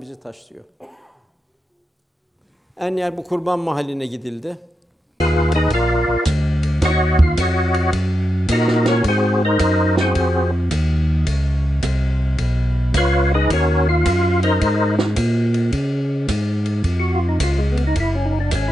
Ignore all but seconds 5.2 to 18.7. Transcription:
5.20 5.69 D#2 medium
5.20 5.53 F4 medium
5.20 5.53 G#4 medium
5.20 5.53 B4 medium
5.20 5.52 F5 loud
5.52 5.72 G#4 medium
5.52 5.71 D#5 loud
5.52 ride soft
5.56 5.72 D#4 medium
5.56 5.72 B4 medium
5.70 6.05 A#1 medium
5.70 6.24 F4 medium
5.70 6.24 F5 loud
5.70 kick soft
5.70 ride medium
5.74 6.24 A#4 medium
5.74 6.24 D5 medium
6.08 6.17 A#1 soft
6.25 6.80 D2 loud
6.25 kick soft
6.25 hi-hat pedal medium
6.25 ride medium
6.63 ride soft
6.82 7.36 D#2 medium
6.82 7.20 F#4 medium
6.82 7.20 C#5 medium
6.82 7.20 D#5 medium
6.82 7.20 F#5 loud
6.82 kick soft
6.82 snare soft
6.82 ride medium
7.19 7.39 F4 medium
7.19 7.39 F5 medium
7.19 kick medium
7.37 7.92 F2 loud
7.37 7.91 F#4 medium
7.37 7.91 C#5 medium
7.37 7.91 D#5 medium
7.37 7.90 F#5 medium
7.37 kick soft
7.37 hi-hat pedal medium
7.37 ride medium
7.74 ride soft
7.93 8.47 F#2 medium
7.93 kick soft
7.93 ride medium
8.48 9.03 A#2 medium
8.48 8.87 D#4 medium
8.48 8.86 D#5 medium
8.48 kick soft
8.48 hi-hat pedal medium
8.48 ride medium
8.52 8.87 F#4 medium
8.52 8.87 A#4 medium
8.68 snare soft
8.86 9.05 C#4 medium
8.86 9.05 F#4 medium
8.86 9.05 A#4 medium
8.86 9.05 C#5 loud
8.86 snare soft
8.86 ride soft
9.04 9.59 G#2 medium
9.04 9.43 F#4 medium
9.04 kick soft
9.04 ride medium
9.08 9.43 C4 medium
9.08 9.43 G#4 medium
9.08 9.43 C5 medium
9.45 9.95 D#4 medium
9.45 9.96 A#4 medium
9.45 9.96 C5 medium
9.45 9.95 D#5 loud
9.59 10.14 F#2 medium
9.59 kick soft
9.59 hi-hat pedal medium
9.59 ride medium
9.97 10.51 C4 medium
9.97 10.51 F#4 medium
9.97 10.51 G#4 medium
9.97 10.51 C5 medium
9.97 snare soft
10.15 10.70 F2 medium
10.15 kick soft
10.15 ride medium
10.71 11.25 D#2 loud
10.71 kick soft
10.71 hi-hat pedal medium
10.71 ride medium
11.27 11.81 C#2 medium
11.27 kick soft
11.27 ride medium
11.83 12.37 C2 medium
11.83 kick soft
11.83 hi-hat pedal medium
11.83 ride medium
12.38 12.93 B1 loud
12.38 kick soft
12.38 ride medium
12.94 13.48 C#2 loud
12.94 13.32 F4 medium
12.94 13.32 B4 medium
12.94 13.32 C#5 medium
12.94 13.32 F5 loud
12.94 kick soft
12.94 hi-hat pedal medium
12.94 ride medium
13.34 13.51 D#4 medium
13.34 13.51 G#4 medium
13.34 13.51 B4 medium
13.34 13.51 D#5 medium
13.50 14.04 D#2 medium
13.50 13.88 C#4 medium
13.50 13.87 F#4 medium
13.50 13.88 A#4 medium
13.50 13.88 C#5 medium
13.50 kick soft
13.50 ride medium
13.89 14.40 F4 loud
13.89 14.40 F5 loud
14.05 14.60 F#2 medium
14.05 kick soft
14.05 hi-hat pedal medium
14.05 ride medium
14.43 14.96 D#4 medium
14.43 14.95 A#4 medium
14.43 14.95 C5 medium
14.43 14.95 D#5 loud
14.43 ride soft
14.61 15.16 G#2 medium
14.61 kick soft
14.61 ride medium
14.99 snare medium
15.16 15.71 A#2 loud
15.16 kick soft
15.16 hi-hat pedal medium
15.16 ride medium
15.54 ride soft
15.72 16.27 C#3 medium
15.72 kick soft
15.72 ride medium
16.28 16.83 G#2 medium
16.28 kick soft
16.28 hi-hat pedal medium
16.28 ride medium
16.66 ride soft
16.84 17.39 F2 medium
16.84 kick soft
16.84 ride medium
17.00 17.20 F#4 medium
17.15 17.28 F4 medium
17.29 17.39 D#4 medium
17.40 17.95 C#2 loud
17.40 17.60 F4 medium
17.40 kick soft
17.40 hi-hat pedal medium
17.40 ride medium
17.58 17.77 G#3 soft
17.72 17.84 B3 medium
17.77 ride soft
17.87 17.96 D#4 medium
17.96 18.50 F#1 medium
17.96 kick soft
17.96 ride medium
18.00 18.17 E4 medium
18.15 18.33 C#4 medium
18.25 18.39 D#4 loud
18.40 18.51 D4 medium
18.51 18.71 G#1 medium
18.51 kick soft
18.51 hi-hat pedal medium
18.51 ride medium
18.55 18.71 C#4 medium

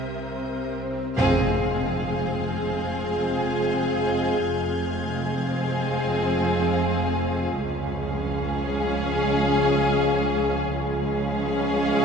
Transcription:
0.00 0.94 C2 soft
0.00 0.94 C3 soft
0.00 0.94 C4 soft
0.00 0.94 A#4 soft
0.00 0.77 E5 soft
0.00 0.74 D#6 soft
0.00 0.74 G6 soft
0.00 swell soft
1.17 4.36 F1 medium
1.17 2.35 F2 medium
1.17 4.37 F2 medium
1.17 4.36 F3 medium
1.17 4.36 G#3 medium
1.17 4.36 C4 medium
1.17 4.37 C4 medium
1.17 4.37 G#4 medium
1.17 4.37 F5 medium
1.17 7.15 F6 soft
1.17 impact medium
2.00 7.16 G6 soft
2.82 7.17 G#6 soft
4.40 7.55 F1 medium
4.40 7.55 F2 medium
4.40 7.41 F3 medium
4.40 7.41 G#3 medium
4.40 7.55 C4 medium
4.40 7.55 G#4 medium
4.40 7.55 F5 medium
7.58 10.69 C#2 medium
7.58 10.70 C#2 medium
7.58 10.69 F3 medium
7.58 10.70 G#3 medium
7.58 10.70 C#4 medium
7.58 10.57 C#4 medium
7.58 10.70 G#4 medium
7.58 10.57 G#4 medium
7.58 10.70 F5 medium
10.73 12.04 C#2 medium
10.73 12.04 F3 medium
10.73 12.04 G#3 medium
10.73 12.04 C#4 medium
10.73 12.04 G#4 medium
10.73 12.04 F5 medium

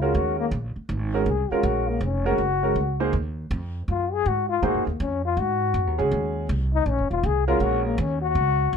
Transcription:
0.00 0.13 C#2 medium
0.00 0.49 G#3 medium
0.00 0.49 C#4 medium
0.00 0.17 F4 medium
0.00 0.50 F#4 medium
0.00 0.50 A#4 medium
0.15 0.51 D#2 medium
0.15 0.39 F#4 loud
0.39 0.47 A#3 medium
0.51 0.74 A#1 loud
0.76 muted upright bass stroke soft
0.89 1.25 G#1 medium
1.14 1.25 G#3 medium
1.14 1.26 C#4 medium
1.14 1.26 F#4 medium
1.14 1.26 A#4 medium
1.26 1.49 C2 medium
1.26 1.53 G#4 medium
1.51 1.99 G#3 medium
1.51 1.99 C#4 medium
1.51 1.67 F4 medium
1.51 1.99 F#4 medium
1.51 1.99 A#4 medium
1.51 muted upright bass stroke soft
1.63 2.00 A#1 medium
1.63 1.90 F#4 loud
1.89 2.05 A#3 medium
2.01 2.37 F1 loud
2.01 2.28 C#4 medium
2.25 2.37 G#3 medium
2.25 2.37 C#4 medium
2.25 2.38 F#4 medium
2.25 3.14 F#4 loud
2.25 2.38 A#4 medium
2.38 2.75 F#1 medium
2.63 2.75 G#3 medium
2.63 2.75 C#4 medium
2.63 2.75 F#4 medium
2.63 2.75 A#4 medium
2.76 3.12 C#2 medium
3.00 3.12 A#3 medium
3.00 3.12 D#4 medium
3.00 3.12 G#4 medium
3.00 3.12 C5 medium
3.13 3.49 D#2 medium
3.51 3.87 F2 loud
3.88 4.24 F#2 medium
3.88 4.15 F4 loud
4.13 4.30 G#4 loud
4.26 4.62 G#2 medium
4.26 4.48 F#4 loud
4.49 4.66 F4 loud
4.62 4.76 A#2 medium
4.62 4.84 A#3 medium
4.62 4.84 D#4 medium
4.62 4.87 F#4 loud
4.62 4.84 G#4 medium
4.62 4.84 C5 medium
4.74 4.86 F#2 medium
4.87 4.99 D#2 medium
4.87 5.02 A#3 medium
5.00 5.36 F2 loud
5.00 5.25 C#4 medium
5.25 5.41 F4 loud
5.37 5.73 G#2 medium
5.37 6.13 F#4 loud
5.74 5.87 F#2 medium
5.87 5.99 D#2 medium
5.98 6.11 C#2 medium
5.98 6.46 G#3 medium
5.98 6.46 C#4 medium
5.98 6.46 F#4 medium
5.98 6.46 G#4 medium
6.11 6.48 D#2 medium
6.49 6.85 C2 loud
6.74 6.91 D#4 loud
6.86 7.00 A#1 medium
6.86 7.10 C#4 loud
6.99 7.10 F#1 medium
7.11 7.22 D#1 medium
7.11 7.27 F4 loud
7.23 7.60 C2 medium
7.23 7.47 G#4 loud
7.48 7.95 G#3 medium
7.48 7.95 C#4 medium
7.48 7.63 F4 loud
7.48 7.95 F#4 medium
7.48 7.96 A#4 medium
7.60 7.97 A#1 medium
7.60 7.85 F#4 loud
7.85 8.01 A#3 medium
7.98 8.34 D#2 loud
7.98 8.21 C#4 medium
8.22 8.76 F#4 loud
8.35 8.71 C#2 medium
8.73 8.76 A#1 medium

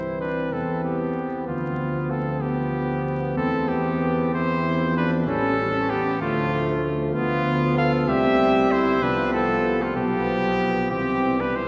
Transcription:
0.00 0.48 C2 medium
0.00 1.43 E3 medium
0.00 1.49 C4 medium
0.00 0.23 E4 medium
0.00 0.16 C5 medium
0.21 0.52 D4 medium
0.21 0.54 B4 medium
0.52 1.49 E2 medium
0.52 0.83 C4 medium
0.52 0.83 A4 medium
0.84 1.46 B3 medium
0.84 1.46 G4 medium
1.47 3.36 D2 medium
1.47 2.41 F3 medium
1.47 2.12 B3 medium
1.47 2.26 B3 medium
1.47 2.12 F4 medium
2.10 2.42 C4 medium
2.10 2.43 A4 medium
2.41 3.38 F3 medium
2.41 3.35 B3 medium
2.41 3.39 B3 medium
2.41 3.36 G4 medium
3.36 5.28 E2 medium
3.36 4.34 E3 medium
3.36 3.68 C4 medium
3.36 4.33 C4 medium
3.36 3.70 A4 medium
3.68 4.36 B3 medium
3.68 4.33 G4 medium
4.34 4.81 E3 medium
4.34 5.26 C4 medium
4.34 4.96 E4 medium
4.34 4.96 C5 loud
4.82 5.29 F3 medium
4.96 5.26 D4 medium
4.96 5.11 B4 medium
5.27 5.94 A1 medium
5.27 5.94 G3 medium
5.27 5.91 C#4 medium
5.27 5.93 C#4 medium
5.27 5.91 A4 loud
5.89 6.22 B3 medium
5.89 6.21 G4 loud
6.21 7.11 D2 medium
6.21 7.12 F3 medium
6.21 6.88 A3 medium
6.21 7.16 A3 medium
6.21 6.87 F4 loud
7.14 8.10 D2 medium
7.14 8.11 F3 medium
7.14 8.10 B3 medium
7.14 7.73 B3 medium
7.14 7.74 F4 loud
7.78 8.09 A4 medium
7.78 7.92 F5 loud
8.08 9.01 C2 medium
8.08 9.04 G3 medium
8.08 9.01 C4 medium
8.08 8.70 G4 loud
8.08 8.73 E5 loud
8.71 9.01 E4 medium
8.71 9.04 C5 loud
9.01 9.94 C2 medium
9.01 9.96 F3 medium
9.01 9.94 B3 medium
9.01 9.33 D4 medium
9.01 9.32 B4 loud
9.33 9.79 C4 loud
9.33 9.84 A4 loud
9.80 9.87 A3 medium
9.80 9.96 F4 medium
9.95 10.90 B1 medium
9.95 10.93 F3 medium
9.95 10.92 B3 medium
9.95 10.90 B3 medium
9.95 10.90 G4 loud
10.91 11.68 C2 medium
10.91 11.68 E3 medium
10.91 11.41 C4 medium
10.91 11.42 G4 loud
11.39 11.68 B3 medium
11.39 11.57 D4 medium
11.39 11.58 B4 medium
11.55 11.68 E4 medium
11.55 11.68 C5 medium

